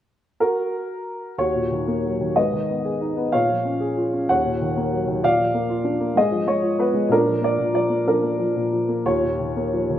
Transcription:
0.40 1.35 F#4 soft
0.40 1.34 A#4 medium
1.38 2.33 D#2 soft
1.38 2.33 F#4 soft
1.38 2.39 C#5 medium
1.55 2.34 A#2 soft
1.71 2.19 D#3 soft
1.88 2.35 A#3 soft
2.05 2.36 F#3 soft
2.20 2.36 D#3 soft
2.36 3.31 G#2 soft
2.36 3.29 B4 soft
2.36 3.36 D#5 medium
2.53 3.31 D#3 soft
2.69 3.15 B3 soft
2.85 3.32 G#4 soft
3.01 3.32 D#4 soft
3.17 3.33 B3 soft
3.32 4.27 A#2 soft
3.32 4.26 C#5 medium
3.32 4.32 F5 medium
3.49 4.27 F3 soft
3.65 4.11 C#4 soft
3.80 4.27 G#4 soft
3.97 4.28 F4 soft
4.13 4.29 C#4 soft
4.29 5.21 D#2 soft
4.29 5.20 C#5 medium
4.29 5.26 F#5 medium
4.45 5.21 A#2 soft
4.62 5.06 D#3 soft
4.77 5.22 A#3 soft
4.92 5.23 F#3 soft
5.08 5.23 D#3 soft
5.23 6.14 A#2 soft
5.23 6.13 D5 medium
5.23 6.20 F5 medium
5.39 6.15 F3 soft
5.54 5.99 A#3 soft
5.69 6.15 F4 soft
5.84 6.16 D4 soft
6.00 6.16 A#3 soft
6.16 7.07 G#2 soft
6.16 7.07 G#4 medium
6.16 6.50 D#5 medium
6.31 7.08 F3 soft
6.47 6.92 G#3 soft
6.47 6.80 C#5 medium
6.62 7.09 F4 soft
6.78 7.09 B3 soft
6.78 7.12 B4 medium
6.94 7.10 G#3 soft
7.09 7.57 A#2 medium
7.09 8.03 D4 medium
7.09 7.43 A#4 medium
7.26 7.72 F3 soft
7.41 7.88 A#3 soft
7.41 7.73 D5 medium
7.58 8.54 A#2 soft
7.73 8.05 F3 soft
7.73 8.08 D5 medium
7.89 8.21 A#3 soft
8.06 8.37 F3 soft
8.06 9.02 D4 soft
8.06 9.09 A#4 medium
8.23 8.87 A#3 soft
8.39 8.71 F3 soft
8.56 9.04 A#2 soft
8.73 9.05 F3 soft
8.89 9.05 A#3 soft
9.06 9.98 D#2 soft
9.06 9.98 F4 soft
9.06 9.98 C#5 medium
9.22 9.98 A#2 soft
9.39 9.88 D#3 soft
9.56 9.98 A#3 soft
9.73 9.98 F3 soft
9.90 9.98 D#3 soft

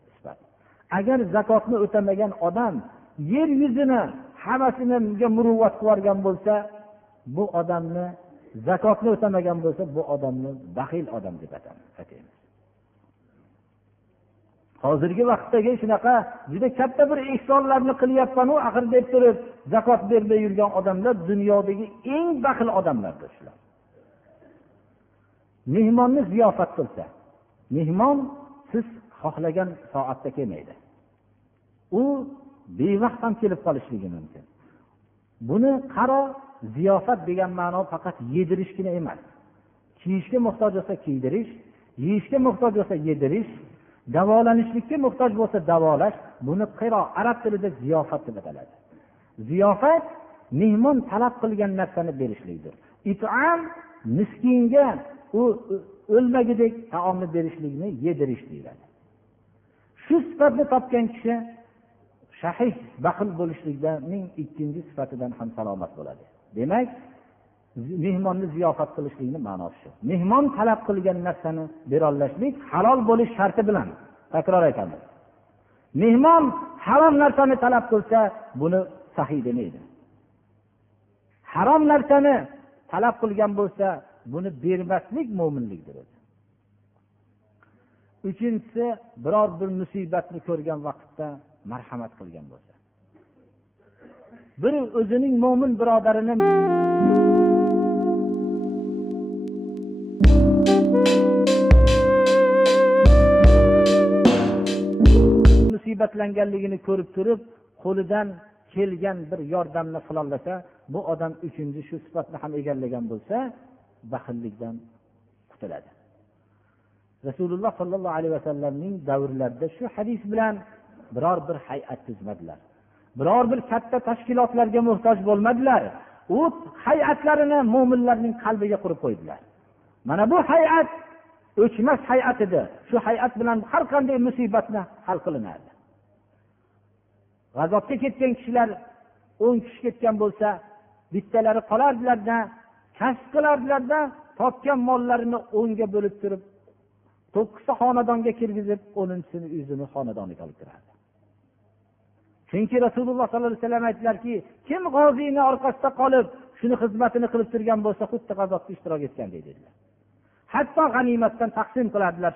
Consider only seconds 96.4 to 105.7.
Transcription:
96.40 96.98 F3 medium
96.40 97.00 C4 medium
96.40 97.01 D4 medium
96.40 96.69 G4 loud
96.40 97.03 A4 medium
96.40 97.02 E5 medium
96.67 98.26 F4 medium
97.00 100.18 G3 soft
97.00 100.19 B3 soft
97.05 100.20 D4 soft
97.05 100.22 F4 medium
97.10 100.23 G#4 medium
100.21 102.98 G3 medium
100.21 102.99 C4 medium
100.21 kick medium
100.25 103.01 D4 medium
100.25 103.02 E4 medium
100.25 closed hi-hat medium
100.30 103.03 D5 medium
100.66 100.78 G4 medium
100.66 closed hi-hat medium
100.93 101.42 B4 medium
101.05 closed hi-hat medium
101.47 103.08 C5 medium
101.47 closed hi-hat medium
101.71 kick medium
101.87 closed hi-hat medium
102.26 closed hi-hat medium
102.65 closed hi-hat medium
103.03 103.39 G3 soft
103.03 103.44 C4 soft
103.03 103.41 D4 soft
103.03 103.43 E4 soft
103.03 104.65 D5 loud
103.03 kick medium
103.03 closed hi-hat medium
103.07 103.46 C5 medium
103.40 104.99 G3 medium
103.40 105.00 D4 medium
103.44 105.01 E4 medium
103.44 105.03 F#4 medium
103.44 kick medium
103.44 closed hi-hat medium
103.49 105.04 A#4 medium
103.86 closed hi-hat medium
104.25 snare loud
104.25 closed hi-hat medium
104.66 closed hi-hat medium
105.00 105.70 A3 medium
105.00 105.70 C#4 medium
105.05 105.70 E4 medium
105.05 105.70 G4 medium
105.05 kick medium
105.05 closed hi-hat medium
105.10 105.16 A4 medium
105.16 105.70 A#4 medium
105.45 kick medium
105.45 closed hi-hat medium

